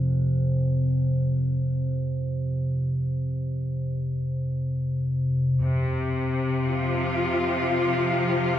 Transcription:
0.00 5.63 F2 medium
0.00 5.63 C3 medium
0.00 5.63 C5 medium
5.61 8.59 F2 medium
5.61 8.59 C3 medium
6.64 8.59 F4 medium
6.72 8.59 F3 medium

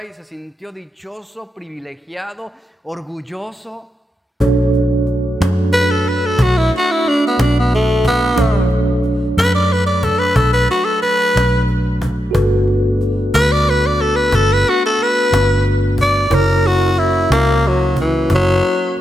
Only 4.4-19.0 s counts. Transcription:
4.40 5.36 B1 loud
4.40 8.34 A3 medium
4.40 8.33 D4 medium
4.40 8.34 D4 medium
4.40 8.34 F#4 medium
4.40 8.33 A4 medium
4.40 8.34 C#5 medium
4.40 cajon bass loud
4.74 cajon slap soft
5.07 cajon slap soft
5.41 6.35 F#2 medium
5.41 cajon slap loud
5.72 5.92 B4 loud
5.72 cajon slap soft
5.91 6.09 A4 medium
6.06 6.27 B4 medium
6.06 cajon slap soft
6.26 6.44 A4 medium
6.39 6.69 B1 medium
6.39 cajon bass loud
6.43 6.59 F#4 medium
6.57 6.72 E4 medium
6.72 cajon slap soft
6.77 6.93 F#4 medium
6.91 7.10 E4 medium
7.05 7.22 D4 loud
7.05 cajon slap soft
7.27 7.43 B3 medium
7.39 8.34 B1 medium
7.39 7.56 D4 medium
7.39 cajon slap loud
7.59 7.73 B3 medium
7.72 8.05 A3 medium
7.72 cajon slap soft
8.05 8.70 B3 loud
8.05 cajon bass medium
8.05 cajon slap soft
8.36 9.33 B1 medium
8.36 12.31 F#3 medium
8.36 12.31 A3 medium
8.36 12.30 D4 soft
8.36 12.31 D4 medium
8.36 12.30 A4 soft
8.36 12.31 C#5 medium
8.36 cajon bass loud
8.71 cajon slap soft
9.03 cajon slap soft
9.06 cajon slap soft
9.37 10.32 F#2 medium
9.37 9.53 B4 loud
9.37 cajon slap loud
9.55 9.74 D5 medium
9.71 9.86 B4 medium
9.71 cajon slap soft
9.86 10.05 D5 medium
10.03 10.20 A4 medium
10.03 cajon bass medium
10.19 10.37 B4 medium
10.36 10.66 B1 medium
10.36 10.51 A4 medium
10.36 cajon bass loud
10.53 10.68 B4 medium
10.69 10.86 F#4 medium
10.69 cajon slap soft
10.85 11.01 A4 medium
11.02 11.66 B4 medium
11.02 cajon slap soft
11.36 12.31 B1 medium
11.36 cajon slap loud
11.68 cajon slap soft
12.02 cajon bass medium
12.31 13.30 G1 medium
12.31 16.28 A3 medium
12.31 16.27 B3 medium
12.31 16.27 D4 medium
12.31 16.26 F#4 medium
12.31 16.27 F#4 medium
12.31 16.27 A4 medium
12.31 16.27 B4 medium
12.31 cajon bass loud
12.68 cajon slap soft
13.01 cajon slap soft
13.03 cajon slap soft
13.34 14.29 D2 medium
13.34 13.53 B4 loud
13.34 cajon slap loud
13.52 13.71 D5 medium
13.66 13.88 B4 medium
13.66 cajon slap soft
13.86 14.03 D5 medium
13.99 14.17 A4 medium
13.99 cajon slap soft
14.16 14.36 B4 medium
14.32 14.63 G1 medium
14.32 14.54 A4 medium
14.32 cajon bass loud
14.53 14.71 B4 medium
14.65 14.83 F#4 medium
14.65 cajon slap soft
14.86 15.04 A4 medium
14.98 cajon slap soft
15.03 15.65 B4 loud
15.32 16.28 G1 medium
15.32 cajon slap loud
15.65 cajon slap soft
15.98 16.36 D5 medium
15.98 cajon bass medium
15.98 cajon slap soft
16.30 17.26 F#1 medium
16.30 19.00 A#3 medium
16.30 19.00 C#4 medium
16.30 19.00 E4 soft
16.30 19.00 E4 medium
16.30 19.00 F#4 medium
16.30 19.00 A#4 soft
16.30 16.68 A#4 medium
16.30 19.00 C#5 medium
16.30 cajon bass loud
16.63 17.00 F#4 medium
16.63 cajon slap soft
16.97 17.30 E4 loud
16.97 cajon slap soft
17.30 18.26 C#2 medium
17.30 17.69 A#3 medium
17.30 cajon slap loud
17.63 17.98 F#3 medium
17.63 cajon slap soft
17.97 18.31 E3 medium
17.97 cajon bass medium
18.30 18.60 F#1 medium
18.30 cajon bass loud
18.35 18.97 F#3 loud
18.97 cajon slap soft

